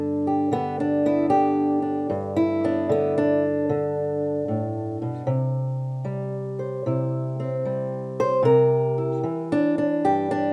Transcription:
steel-string acoustic guitar
Already playing: G2 D3 B3 D4
0.27 G4
0.52 D3 B3
0.80 D4
1.06 B3 E4
1.29 D3 G4
1.82 D4
2.10 G2
2.36 E4
2.64 B3 D4
2.89 D3 B3
3.18 D4
3.69 D3
4.48 A2
5.02 B2
5.27 C3
6.05 G3
6.59 C5
6.86 C3 E4
7.40 C4
7.65 G3
8.20 C5
8.43 C3 A#4
8.98 E4
9.23 E3
9.52 D4
9.78 D4
10.05 G2 G4
10.31 D4

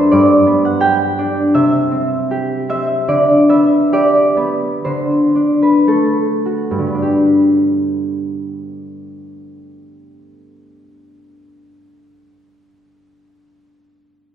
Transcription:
harp
Already playing: F#2 A3 D4 A4 C5
0.11 G2 D5
0.47 B3
0.65 F#5
0.80 G4 G5
1.18 D4
1.54 C3 E5
1.91 C4
2.31 G4
2.69 C4 E5
3.08 D3 D5
3.49 B3 E5
3.92 G4 D5
4.37 B3
4.85 D3 C5
5.35 D4
5.62 B4
5.87 A3 A4
6.45 F#4
6.71 G2
6.78 D3
6.87 B3
6.94 D4
7.02 G4

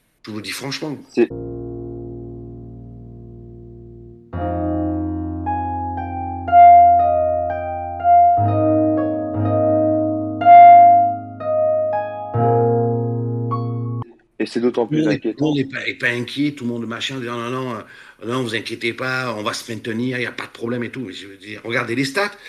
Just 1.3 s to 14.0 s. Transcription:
harp
Already playing: A#1 G3 C#4 F4 A#4 C#5 A#5
4.33 F2 G#3
4.38 C4 D#4
5.46 G#5
5.97 G5
6.48 F5
6.99 D#5
7.50 G5
8.00 F5
8.37 G#2 A#3
8.42 C4 D#4
8.48 D#5
8.97 C#5
9.34 G#2 A#3
9.39 C4 D#4
9.45 D#5
10.41 F5
11.40 D#5
11.93 G#5
12.34 A#2 A#3
12.39 C4 G#4
13.51 C#6

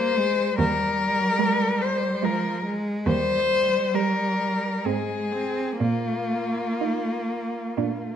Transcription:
cello
Already playing: G3 A#3 C5
0.18 G#3
0.58 D#2 G3 A#4
1.39 G#3
1.82 C5
2.23 F3 G#3 A#4
2.65 G#3
3.06 D#2 G3 C5
3.50 G3
3.94 G3 A#4
4.85 G#2 G#3 C4 G#4
5.32 C4
5.81 A#2 A#3 F4
6.81 D#4
7.78 A#2 D4

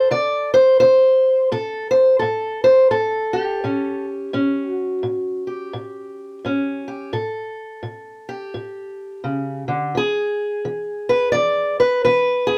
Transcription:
steel-string acoustic guitar
Already playing: A4 C5
0.11 D3 D5
0.54 C5
0.80 D3 C5
1.52 A2 A4
1.91 C5
2.19 A2 A4
2.64 C5
2.91 A2 A4
3.33 G4
3.64 A2 C#4
4.33 A2 C#4
4.67 F#4
5.03 A2
5.47 G4
5.73 A2
6.45 A2 C#4
6.88 G4
7.13 A2 A4
7.83 A2
8.29 G4
8.54 A2
9.24 C#3
9.68 D3
9.95 E3 G#4
10.65 E3
11.09 B4
11.32 E3 D5
11.80 B4
12.05 E3 B4
12.47 G#4

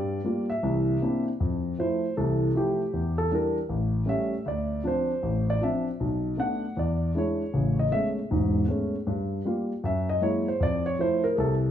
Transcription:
grand piano
Already playing: G2 G3 D5
0.24 G3 A#3 F4
0.50 E5
0.63 C2 E3
1.02 A#3 C4 D4 E4
1.40 F2
1.79 F3 A3 E4 C5
2.17 C2 E3 A4
2.55 F3 A3 E4 G4
2.93 E2
3.18 A4
3.31 E3 G3 D4 A#4
3.69 A1
4.06 G3 A3 C#4 E5
4.46 D2 D5
4.84 F3 C4 D4 C5
5.23 A1
5.50 D5
5.61 F3 C4 D4 E5
6.00 B1
6.37 A3 B3 D4 F#5
6.77 E2 D5
7.15 G#3 D4 E4 C#5
7.54 A1 C#3
7.79 D#5
7.91 G#3 A3 B3 C#4 E5
8.31 E1 G#2
8.68 G#3 A3 B3 C#4
9.07 G2
9.45 G3 A#3 F4
9.84 F#2 E5
10.09 D#5
10.21 F#3 G#3 A#3 E4 C#5
10.48 C5
10.60 F2 D5
10.86 C#5
10.99 F3 A3 E4 C5
11.24 A#4
11.35 C2 G#4
11.40 A4

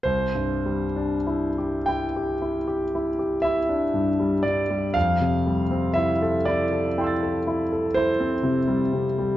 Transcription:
grand piano
0.03 C2 C5
0.35 G2
0.65 G3
0.96 D4
1.27 E4
1.58 G4
1.86 E4 G5
2.16 G4
2.42 E4
2.68 G4
2.95 E4
3.19 G4
3.42 E4 E5
3.69 D4
3.94 G2
4.20 G3
4.43 G2 D5
4.70 G3
4.94 F2 F5
5.20 C3
5.46 G3
5.71 C4
5.94 E4 E5
6.22 A4
6.45 E4 D5
6.71 A4
6.98 E4 G5 C6
7.04 E6 A6
7.22 A4
7.47 E4
7.72 A4
7.94 E4 C5
8.20 C4
8.43 C3
8.68 G3
8.93 C3
9.18 G3

